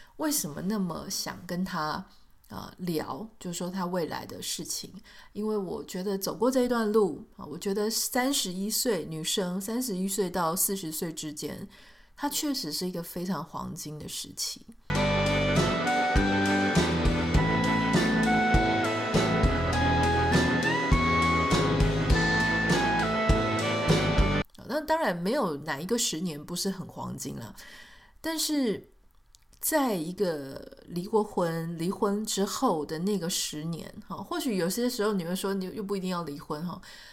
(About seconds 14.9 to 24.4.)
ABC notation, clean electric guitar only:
X:1
M:4/4
L:1/16
Q:1/4=101
K:A
V:1 name="Clean electric guitar"
[=G,B,DA]2 [G,B,DA] [B,DA] [G,B,DA] [B,DA]2 [B,DA]2 [B,DA] [G,B,DA] [B,DA] [G,B,DA]2 [G,B,DA] [B,DA] | [A,,E,A,B,A]2 [E,A,B,A] [A,B,A] [A,,E,A,B,A] [A,B,A]2 [A,B,A]2 [A,B,A] [E,A,B,A] [A,B,A] [A,,E,A,B,A]2 [E,,B,,E,B,CG] [E,B,CG] | [E,,B,,E,B,CG]2 [E,B,CG] [E,B,CG] [E,,B,,E,B,CG] [E,B,CG]2 [E,B,CG]2 [E,B,CG] [E,B,CG] [E,B,CG] [E,,B,,E,B,CG]2 [E,B,CG] [E,B,CG] | [A,,E,A,B,A]2 [E,A,B,A] [A,B,A] [A,,E,A,B,A] [A,B,A]2 [A,B,A]2 [A,B,A] [E,A,B,A] [A,B,A] [A,,E,A,B,A]2 [=G,B,DA] [B,DA] |]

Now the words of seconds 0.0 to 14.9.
为什么那么想跟他啊、聊，就是说他未来的事情，因为我觉得走过这一段路啊，我觉得三十一岁女生，三十一岁到四十岁之间。它确实是一个非常黄金的时期，